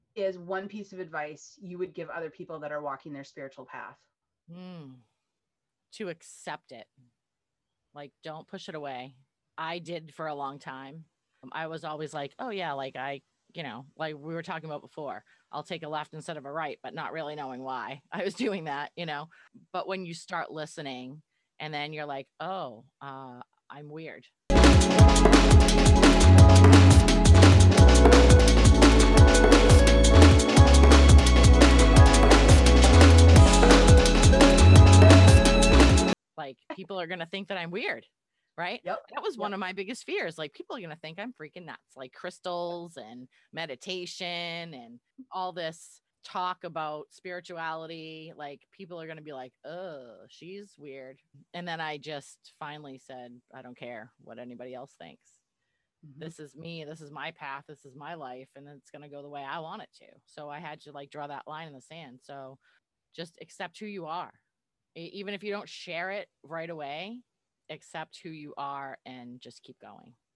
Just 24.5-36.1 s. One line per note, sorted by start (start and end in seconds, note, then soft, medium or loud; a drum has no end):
24.50 24.53 F#3 loud
24.50 24.94 F#3 medium
24.50 24.54 A3 medium
24.50 24.56 C#4 medium
24.50 24.58 E4 medium
24.50 24.59 F#4 medium
24.50 25.02 G#4 loud
24.50 27.74 G#4 medium
24.50 24.60 C#5 loud
24.50 27.74 E5 medium
24.54 24.71 B1 medium
24.54 24.96 A3 medium
24.54 24.97 C#4 medium
24.54 24.98 E4 medium
24.54 snare soft
24.59 24.98 F#4 medium
24.64 snare loud
24.64 closed hi-hat medium
24.73 kick medium
24.73 closed hi-hat soft
24.81 closed hi-hat medium
24.81 shaker medium
24.89 snare soft
24.95 25.59 F#1 loud
24.95 25.91 F#3 loud
24.95 25.92 A3 medium
24.95 25.93 C#4 medium
24.95 kick loud
24.95 closed hi-hat medium
25.01 25.94 E4 medium
25.01 25.95 G#4 loud
25.07 snare medium
25.16 closed hi-hat medium
25.16 shaker medium
25.25 high bongo loud
25.33 snare loud
25.33 closed hi-hat medium
25.51 kick loud
25.51 closed hi-hat medium
25.51 shaker medium
25.60 26.22 E1 medium
25.60 snare soft
25.60 closed hi-hat soft
25.68 closed hi-hat medium
25.68 closed hi-hat loud
25.77 snare soft
25.85 kick medium
25.85 closed hi-hat medium
25.85 shaker medium
25.92 26.34 F#3 medium
25.92 26.35 A3 medium
25.92 26.36 C#4 medium
25.92 closed hi-hat soft
25.97 26.37 E4 medium
25.97 26.38 F#4 medium
26.03 snare loud
26.03 closed hi-hat medium
26.03 closed hi-hat loud
26.13 closed hi-hat soft
26.20 26.98 F#2 medium
26.20 snare soft
26.20 closed hi-hat medium
26.20 shaker medium
26.35 27.30 F#3 loud
26.35 27.32 A3 medium
26.35 27.32 C#4 medium
26.35 kick loud
26.35 closed hi-hat medium
26.40 27.33 E4 medium
26.40 27.34 G#4 loud
26.48 snare soft
26.55 snare soft
26.55 closed hi-hat medium
26.55 shaker medium
26.64 high bongo loud
26.73 snare loud
26.73 closed hi-hat medium
26.90 kick loud
26.90 snare medium
26.90 closed hi-hat medium
26.90 open hi-hat medium
26.90 shaker medium
27.00 27.27 E1 medium
27.00 closed hi-hat soft
27.08 snare soft
27.08 closed hi-hat medium
27.25 27.68 F#2 medium
27.25 kick medium
27.25 closed hi-hat medium
27.25 shaker medium
27.31 27.74 F#3 medium
27.31 27.73 A3 medium
27.31 27.75 C#4 medium
27.31 snare soft
27.31 shaker soft
27.36 27.76 E4 medium
27.36 27.77 F#4 medium
27.42 snare loud
27.42 closed hi-hat medium
27.52 kick medium
27.52 closed hi-hat soft
27.60 closed hi-hat medium
27.60 shaker medium
27.70 28.70 A3 loud
27.70 snare soft
27.76 28.38 B1 loud
27.76 28.71 C#4 medium
27.76 28.72 D4 medium
27.76 28.73 F#4 medium
27.76 30.54 A4 medium
27.76 33.32 C#6 loud
27.76 kick loud
27.76 closed hi-hat medium
27.81 28.74 B4 loud
27.87 snare medium
27.95 closed hi-hat medium
27.95 shaker medium
28.05 28.25 B4 medium
28.05 high bongo loud
28.12 snare loud
28.12 closed hi-hat medium
28.30 28.51 B4 medium
28.30 kick loud
28.30 closed hi-hat medium
28.30 shaker medium
28.39 29.01 A1 medium
28.39 snare soft
28.39 closed hi-hat soft
28.48 closed hi-hat loud
28.48 closed hi-hat medium
28.57 snare soft
28.65 kick medium
28.65 closed hi-hat medium
28.65 shaker medium
28.71 29.13 A3 medium
28.71 29.14 C#4 medium
28.71 29.15 D4 medium
28.71 closed hi-hat soft
28.76 29.16 F#4 medium
28.76 29.17 A4 medium
28.82 snare loud
28.82 closed hi-hat loud
28.82 closed hi-hat medium
28.92 closed hi-hat soft
29.00 29.77 F#1 medium
29.00 snare soft
29.00 closed hi-hat medium
29.00 shaker medium
29.14 30.09 A3 loud
29.14 30.11 C#4 medium
29.14 30.11 D4 medium
29.14 kick loud
29.14 closed hi-hat medium
29.14 closed hi-hat loud
29.19 30.12 F#4 medium
29.19 30.13 B4 loud
29.27 snare soft
29.34 29.50 B4 medium
29.34 closed hi-hat medium
29.34 shaker medium
29.44 high bongo medium
29.52 29.77 B4 medium
29.52 snare loud
29.52 closed hi-hat medium
29.69 kick loud
29.69 snare medium
29.69 closed hi-hat medium
29.69 open hi-hat medium
29.69 shaker medium
29.79 30.12 A1 medium
29.79 30.28 C#5 medium
29.79 closed hi-hat soft
29.87 snare soft
29.87 closed hi-hat medium
29.87 closed hi-hat loud
30.04 closed hi-hat medium
30.04 shaker medium
30.10 30.29 E2 loud
30.10 30.53 A3 medium
30.10 30.54 C#4 medium
30.10 30.55 D4 medium
30.10 snare soft
30.15 30.56 F#4 medium
30.15 30.56 A4 medium
30.22 snare loud
30.22 closed hi-hat medium
30.31 kick medium
30.31 closed hi-hat soft
30.39 closed hi-hat medium
30.39 shaker medium
30.48 snare soft
30.53 31.17 C#2 loud
30.53 31.49 B3 loud
30.53 31.50 C#4 medium
30.53 31.51 E4 medium
30.53 33.33 B4 medium
30.53 33.33 E5 medium
30.53 kick loud
30.53 closed hi-hat medium
30.53 closed hi-hat loud
30.58 31.52 G#4 medium
30.58 31.53 C#5 loud
30.65 snare medium
30.74 closed hi-hat medium
30.74 shaker medium
30.83 high bongo medium
30.91 snare loud
30.91 closed hi-hat loud
30.91 closed hi-hat medium
31.08 kick loud
31.08 closed hi-hat medium
31.08 shaker medium
31.17 31.80 B1 medium
31.17 snare soft
31.17 closed hi-hat soft
31.26 closed hi-hat medium
31.36 snare soft
31.44 kick medium
31.44 closed hi-hat medium
31.44 shaker medium
31.50 31.92 B3 medium
31.50 31.93 C#4 medium
31.50 31.94 E4 medium
31.50 closed hi-hat soft
31.55 31.95 G#4 medium
31.55 31.96 B4 medium
31.61 snare loud
31.61 closed hi-hat medium
31.71 closed hi-hat soft
31.79 32.56 G#1 medium
31.79 snare soft
31.79 closed hi-hat medium
31.79 shaker medium
31.93 32.88 B3 medium
31.93 32.90 C#4 medium
31.93 32.91 E4 medium
31.93 kick loud
31.93 closed hi-hat medium
31.93 closed hi-hat loud
31.98 32.91 G#4 medium
31.98 32.92 C#5 loud
32.06 snare soft
32.06 closed hi-hat soft
32.14 snare soft
32.14 closed hi-hat medium
32.14 shaker medium
32.23 high bongo medium
32.31 snare loud
32.31 closed hi-hat medium
32.31 closed hi-hat loud
32.49 kick loud
32.49 snare loud
32.49 closed hi-hat medium
32.49 open hi-hat medium
32.49 shaker medium
32.58 32.91 B1 medium
32.58 closed hi-hat soft
32.66 snare soft
32.66 closed hi-hat medium
32.66 closed hi-hat loud
32.66 shaker soft
32.75 snare soft
32.82 snare loud
32.82 closed hi-hat medium
32.84 closed hi-hat medium
32.84 shaker medium
32.90 33.35 E2 medium
32.90 33.32 B3 medium
32.90 33.33 C#4 medium
32.90 33.34 E4 medium
32.90 snare soft
32.90 shaker soft
32.95 33.35 G#4 medium
32.95 33.36 B4 medium
33.01 snare loud
33.01 closed hi-hat loud
33.10 closed hi-hat soft
33.18 closed hi-hat medium
33.18 shaker medium
33.27 snare soft
33.33 33.96 F#1 loud
33.33 34.28 F#3 loud
33.33 34.29 A3 medium
33.33 36.13 A3 medium
33.33 34.30 C#4 medium
33.33 36.13 G#5 medium
33.33 36.13 E6 loud
33.33 kick loud
33.33 closed hi-hat loud
33.33 closed hi-hat medium
33.33 crash medium
33.38 34.31 E4 medium
33.38 34.32 G#4 loud
33.46 snare medium
33.53 closed hi-hat medium
33.53 shaker medium
33.62 33.83 B4 medium
33.62 high bongo medium
33.71 snare loud
33.71 closed hi-hat loud
33.71 closed hi-hat medium
33.88 34.09 B4 medium
33.88 kick loud
33.88 closed hi-hat medium
33.88 shaker medium
33.97 34.60 E1 medium
33.97 snare soft
33.97 closed hi-hat soft
34.06 closed hi-hat medium
34.06 closed hi-hat loud
34.15 snare soft
34.23 kick medium
34.23 closed hi-hat medium
34.23 shaker medium
34.29 34.71 F#3 medium
34.29 34.73 A3 medium
34.29 34.73 C#4 medium
34.29 34.53 C#5 medium
34.29 closed hi-hat soft
34.34 34.74 E4 medium
34.34 34.75 F#4 medium
34.41 snare loud
34.41 closed hi-hat loud
34.41 closed hi-hat medium
34.50 closed hi-hat soft
34.58 35.36 F#2 medium
34.58 snare soft
34.58 closed hi-hat medium
34.58 shaker medium
34.72 35.67 F#3 medium
34.72 35.69 A3 medium
34.72 35.70 C#4 medium
34.72 kick loud
34.72 closed hi-hat medium
34.77 35.70 E4 medium
34.77 35.71 G#4 loud
34.85 snare soft
34.93 closed hi-hat medium
34.93 shaker medium
35.02 35.23 E5 medium
35.02 high bongo loud
35.10 snare loud
35.10 closed hi-hat loud
35.10 closed hi-hat medium
35.28 35.77 C#5 medium
35.28 kick loud
35.28 snare medium
35.28 closed hi-hat medium
35.28 open hi-hat medium
35.28 shaker medium
35.37 35.70 E1 medium
35.37 closed hi-hat soft
35.45 snare medium
35.45 closed hi-hat loud
35.45 closed hi-hat medium
35.63 closed hi-hat medium
35.63 shaker medium
35.69 35.87 B1 loud
35.69 36.11 F#3 medium
35.69 36.12 A3 medium
35.69 36.13 C#4 medium
35.69 snare soft
35.74 36.13 E4 medium
35.74 36.13 F#4 medium
35.80 snare loud
35.80 closed hi-hat loud
35.89 kick medium
35.89 closed hi-hat soft
35.97 closed hi-hat medium
35.97 shaker medium
36.07 snare soft